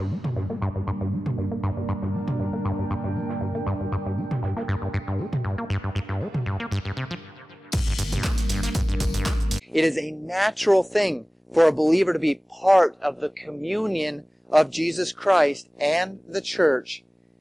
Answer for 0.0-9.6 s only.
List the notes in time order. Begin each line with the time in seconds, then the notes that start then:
Already playing: G3 A#3 D4 A#4
0.00 G2
0.10 A#3 A#4, tambourine
0.24 snare, mid tom
0.36 G2, snare, tambourine
0.50 A#3, snare
0.62 G2
0.75 G2
0.87 G2
1.01 G2 G5, closed hi-hat
1.12 A#3, tambourine
1.26 mid tom
1.37 G2, tambourine
1.51 A#3
1.62 G2, tambourine
1.77 G2
1.88 G2, tambourine
2.02 G2, snare
2.14 A#3, open hi-hat
2.28 mid tom
2.39 G2, tambourine
2.53 A#3
2.65 G2, tambourine
2.79 G2
2.90 G2, tambourine
3.04 G2
3.16 A#3, tambourine
3.29 snare
3.41 G2, tambourine
3.55 A#3, closed hi-hat
3.66 G2, tambourine
3.80 G2
3.92 G2, tambourine
4.06 G2
4.17 A#3, tambourine
4.31 snare, mid tom
4.43 G2, snare, tambourine
4.56 A#3, snare
4.68 G2, tambourine
4.82 G2
4.94 G2
5.07 G2, closed hi-hat
5.19 A#3, tambourine
5.33 mid tom
5.44 G2, tambourine
5.58 A#3
5.70 G2, tambourine
5.83 G2
5.95 G2, tambourine
6.09 G2, snare
6.21 A#3, open hi-hat
6.34 mid tom
6.46 G2, tambourine
6.60 A#3
6.71 G2, tambourine
6.85 G2
6.97 C3, tambourine
7.11 F3
7.72 G2 G3 A#3 D4 A#4, kick, closed hi-hat, crash, tambourine, shaker
7.87 G1 G2, shaker
7.98 G1 G2, open hi-hat, tambourine, shaker
8.12 G2, closed hi-hat, mid tom, shaker
8.23 A#3, kick, snare, clap, tambourine, shaker
8.38 snare, closed hi-hat, shaker
8.49 G1 G2, snare, open hi-hat, tambourine, shaker
8.63 A#3, snare, closed hi-hat, shaker
8.75 G2, kick, closed hi-hat, tambourine, shaker
8.89 G2, shaker
9.00 G1 G2, kick, open hi-hat, tambourine, shaker
9.14 G2, closed hi-hat, shaker
9.26 A#3, kick, snare, clap, closed hi-hat, tambourine, shaker
9.40 shaker
9.51 G1 G2, open hi-hat, tambourine, shaker